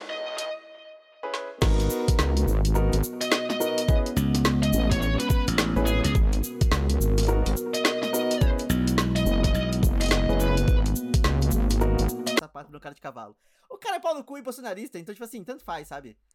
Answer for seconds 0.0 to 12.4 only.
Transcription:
Already playing: G#3 B3 E4
0.10 B1 D#5
0.38 D#5, closed hi-hat
1.23 C#4 E4 G#4 B4
1.34 snare
1.61 G#1 B3 D#4 F#4 A#4, kick, snare, crash, cabasa
1.80 closed hi-hat, cabasa
1.90 cabasa
2.08 kick, closed hi-hat, cabasa
2.19 C#2, snare, cabasa
2.37 closed hi-hat, cabasa
2.47 G#1, cabasa
2.65 closed hi-hat, cabasa
2.75 B3 D#4 F#4 A#4, cabasa
2.92 G#1, closed hi-hat, cabasa
3.03 cabasa
3.21 D#5, closed hi-hat, cabasa
3.31 D#5, snare, cabasa
3.50 D#5, snare, cabasa
3.60 B3 D#4 F#4 A#4, cabasa
3.78 closed hi-hat, cabasa
3.88 G#3 C#4 E4 G#4 B4, kick, cabasa
4.06 closed hi-hat, cabasa
4.16 C#2, cabasa
4.35 snare, closed hi-hat, cabasa
4.45 snare, cabasa
4.63 D#5, closed hi-hat, cabasa
4.73 A1, cabasa
4.91 C#5, kick, snare, closed hi-hat, cabasa
5.01 C#5, cabasa
5.19 B4, closed hi-hat, cabasa
5.29 B4, kick, cabasa
5.47 A1, closed hi-hat, cabasa
5.58 snare, cabasa
5.76 A1 C#4 E4 G#4 B4, cabasa
5.86 G#4, cabasa
6.04 C#2 G#4, closed hi-hat, cabasa
6.15 G#1 B3 F#4 A#4, kick, cabasa
6.32 closed hi-hat, cabasa
6.44 cabasa
6.61 kick, closed hi-hat, cabasa
6.71 C#2, snare, cabasa
6.90 closed hi-hat, cabasa
7.00 G#1, cabasa
7.18 snare, closed hi-hat, cabasa
7.20 closed hi-hat
7.23 closed hi-hat
7.25 B3 D#4 F#4 A#4, closed hi-hat, cabasa
7.46 G#1, closed hi-hat, cabasa
7.57 cabasa
7.74 D#5, closed hi-hat, cabasa
7.85 D#5, snare, cabasa
8.02 D#5, snare, cabasa
8.13 B3 D#4 F#4 A#4, cabasa
8.31 closed hi-hat, cabasa
8.41 G#3 C#4 E4 G#4 B4, kick, cabasa
8.58 closed hi-hat, cabasa
8.70 B1, cabasa
8.87 closed hi-hat, cabasa
8.98 snare, cabasa
9.16 D#5, closed hi-hat, cabasa
9.26 F#1, cabasa
9.44 D#5, kick, snare, closed hi-hat, cabasa
9.54 B1, cabasa
9.72 closed hi-hat, cabasa
9.83 F#1, kick, cabasa
10.00 D#5, closed hi-hat, cabasa
10.03 closed hi-hat
10.06 closed hi-hat
10.08 snare, closed hi-hat, cabasa
10.29 F#1 C#4 E4 G#4 B4, cabasa
10.40 B4, cabasa
10.57 closed hi-hat, cabasa
10.68 G#1 A#3 F#4, kick, cabasa
10.86 closed hi-hat, cabasa
10.96 cabasa
11.14 kick, closed hi-hat, cabasa
11.24 C#2, snare, cabasa
11.41 closed hi-hat, cabasa
11.51 G#1, cabasa
11.70 snare, closed hi-hat, cabasa
11.81 B3 D#4 F#4 A#4, cabasa
11.98 G#1, closed hi-hat, cabasa
12.09 cabasa
12.26 D#5, closed hi-hat, cabasa

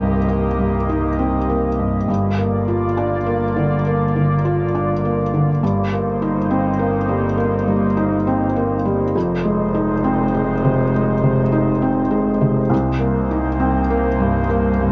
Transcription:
Already playing: C2 G2 A#3 C4 D#4 G4 D#5
0.28 A#3
0.59 G2
0.89 D#4
1.19 C4
1.49 A#3
1.79 G2
2.08 G1 G2 A#3 F4 D5
2.38 A#3
2.68 F4
2.97 D4
3.26 A#3
3.56 D3
3.86 A#3
4.16 D3
4.45 F4
4.75 D4
5.05 A#3
5.34 D3
5.61 G1 G2 A#3 D#4 C5
5.92 A#3
6.22 D#4
6.50 C4
6.79 A#3
7.09 G3
7.37 A#3
7.67 G3
7.97 D#4
8.27 C4
8.56 A#3
8.85 G3
9.15 F1 F2 G#3 D#4 C5
9.45 G#3
9.74 D#4
10.04 C4
10.34 G#3
10.65 C3
10.94 G#3
11.23 C3
11.52 D#4
11.82 C4
12.11 G#3
12.41 C3
12.70 C2 A#3 D#4 C5
12.99 A#3
13.31 D#4
13.60 C4
13.90 A#3
14.20 G2
14.50 A#3
14.80 G2

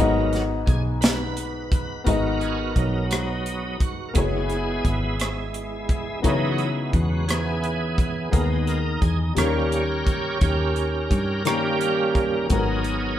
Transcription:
Already playing: G#2 F#3 B3 D#4 F#4 A#4
0.00 G#1 G#4 D#5
0.33 snare, closed hi-hat
0.66 B1 G#4, kick, closed hi-hat
1.01 B4, snare, closed hi-hat
1.37 closed hi-hat
1.72 kick, closed hi-hat
2.04 G#1 G#2 B3 D#4 F#4 G#4 A#4, kick, closed hi-hat
2.08 D#5
2.40 G#4, closed hi-hat
2.57 F#4
2.75 B1 F#3 B3 D#4, kick, closed hi-hat
3.11 cross-stick, closed hi-hat
3.46 closed hi-hat
3.63 D#4
3.80 F#4, kick, closed hi-hat
4.09 A#4
4.14 F#1 G#3 B3 E4 F#4 G#4, kick, closed hi-hat
4.18 C#5
4.50 cross-stick, closed hi-hat
4.84 G#1, kick, closed hi-hat
5.20 cross-stick, closed hi-hat
5.54 closed hi-hat
5.89 kick, closed hi-hat
6.22 C#2 C#3 E3 F#3 G#3 B3 D#4 E4 F#4 C#5 D#5, kick, closed hi-hat
6.52 F#4
6.58 E4, closed hi-hat
6.93 E2 F#4, kick, closed hi-hat
7.28 E3 B3 G#4, cross-stick, closed hi-hat
7.64 closed hi-hat
7.98 kick, closed hi-hat
8.31 D#2 D#3 G#3 B3 D#4 G#4 A#4, kick, closed hi-hat
8.67 A#4, cross-stick, closed hi-hat
9.02 E2 G#4, kick, closed hi-hat
9.35 D#2 D#3 G3 A#3 C#4 D#4 G4 A#4 C#5, cross-stick, closed hi-hat
9.39 A#4
9.72 closed hi-hat
10.07 kick, closed hi-hat
10.41 D#2 C#4 G4 A#4, kick, closed hi-hat
10.76 closed hi-hat
11.11 G2, kick, closed hi-hat
11.45 D#3 G3 A#3 C#4 D#4 G4 A#4, cross-stick, closed hi-hat
11.81 closed hi-hat
12.15 kick, closed hi-hat
12.49 G#1 G#2 F#3 G#3 B3 D#4 F#4 G#4 A#4, kick, closed hi-hat
12.84 closed hi-hat

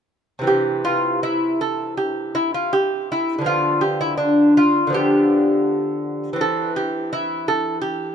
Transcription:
0.39 C3 E3
0.43 C4 G4
0.85 F4
1.23 E4
1.61 A4
1.97 G4
2.35 E4
2.54 F4
2.73 G4
3.12 E4
3.38 D3 F3
3.44 B3 F4
3.81 G4
4.01 E4
4.17 D4
4.57 F4
4.87 D3 F3
4.93 B3 G4
6.33 E3 C4
6.41 A4
6.76 G4
7.13 E4
7.48 A4
7.82 G4

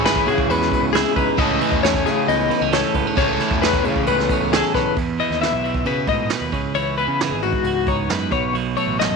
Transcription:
Already playing: G#1 C#3 E3 G#3 C#4 E4 G#4
0.05 B4, snare, ride
0.16 kick
0.27 C#3 F#4 G#4, ride
0.38 kick
0.48 E2 B3 B4, ride
0.62 snare
0.72 kick, ride
0.82 C#2
0.93 E4 G#4, snare, ride
1.08 snare
1.16 C#2 D#4 B4, kick, ride
1.38 C#2 C#3 E3 A3 C#4 A4 D#5, kick, ride
1.61 E3, ride
1.72 E2, kick
1.83 C#4 C#5, snare, ride
1.94 kick
2.05 C#3 G#4, snare, ride
2.27 C#2 B3 D#5, ride
2.50 B3, ride
2.61 C#2 C#4
2.72 A4 C#5, snare, ride
2.94 C#2 B3 B4, kick, ride
3.07 C#4
3.16 C#2 C#3 E3 A3 C#4 C#5, kick, ride
3.20 A4
3.39 E3, snare, ride
3.50 E2, kick
3.62 C#4 B4, snare, ride
3.73 kick
3.84 C#3 G#4, ride
3.96 kick
4.06 C#2 B3 B4, ride
4.20 snare
4.29 C#4, kick, ride
4.41 C#2
4.53 G#4 A4, snare, ride
4.74 B1 C#4 B4, kick, snare, ride
4.96 E2, kick, ride
5.20 E3 D#5, ride
5.29 D#2, snare
5.41 B3 E5, snare, ride
5.52 B1
5.64 E3, ride
5.74 kick
5.85 B2 C#3 B4, ride
6.07 G#2 A2 D#5, kick, ride
6.29 B2 B4, snare, ride
6.41 D#2
6.52 C#2 C#3, kick, ride
6.75 E3 C#5, ride
6.98 B3 B4, ride
7.08 C#3
7.20 E3 G#4, snare, ride
7.29 G#1
7.42 G#2 F#4, ride
7.53 kick
7.63 C#2 F#4, ride
7.87 D#4 C#5, kick, ride
8.08 F#2 B3 B4, snare, ride
8.32 B1 B2 C#5, kick, ride
8.53 B1 F#3, ride
8.77 A3 C#5, ride
8.87 A1
8.99 F#3 D#5, snare, ride
9.10 F#2

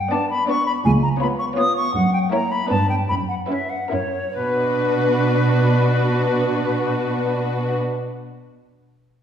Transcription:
Already playing: G5
0.11 B3 D4 D5 A5
0.30 B5
0.48 B3 D4 D5 C#6
0.66 B5
0.85 C#2 G#5
1.03 A#5
1.21 B3 F4 C#5 B5
1.39 C#6
1.58 B3 F4 C#5 D#6
1.76 C#6
1.95 F#2 F#5
2.13 G5
2.32 A#3 E4 C#5 A#5
2.51 B5
2.70 G2 B3 D4 B4 A5
2.89 G5
3.09 F#2 B5
3.29 F#5
3.49 C#4 E4 B4 E5
3.70 F#5
3.91 F#2 C#4 E4 A#4 C#5
4.34 B2 D4 F#4 B4

